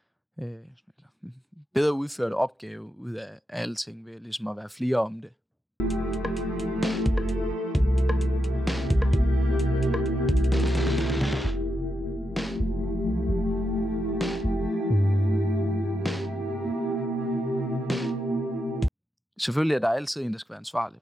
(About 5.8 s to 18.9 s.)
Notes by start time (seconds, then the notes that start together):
Already playing: F1 F3 A3 E4
5.90 A4, closed hi-hat
6.13 closed hi-hat
6.25 cross-stick
6.36 closed hi-hat
6.59 closed hi-hat
6.82 snare, closed hi-hat
7.06 F1, kick, closed hi-hat
7.17 cross-stick
7.29 closed hi-hat
7.40 E1
7.75 C2 C3 A#3 E4 G4, kick, closed hi-hat
7.98 closed hi-hat
8.09 cross-stick
8.21 closed hi-hat
8.44 closed hi-hat
8.67 snare, closed hi-hat
8.90 C2, kick, closed hi-hat
9.02 cross-stick
9.13 C2, kick, closed hi-hat
9.60 closed hi-hat
9.83 closed hi-hat
9.94 cross-stick
10.06 closed hi-hat
10.29 C2, kick, closed hi-hat, open hi-hat
10.37 closed hi-hat
10.44 closed hi-hat
10.52 snare, closed hi-hat
10.60 snare, closed hi-hat
10.67 closed hi-hat
10.75 snare, closed hi-hat
10.87 snare
10.98 snare, closed hi-hat
11.10 snare
11.21 snare
11.33 snare
11.44 F1 F3 A3 E4 G4
12.36 snare
12.60 F1
13.06 C2
13.29 F1
14.21 snare
14.44 F1
14.90 G2
15.13 C3 A#3
16.05 snare
17.90 snare
18.83 F1, kick, closed hi-hat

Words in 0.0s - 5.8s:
Øh, eller bedre udført opgave ud af, af alting, ved ligesom at være flere om det.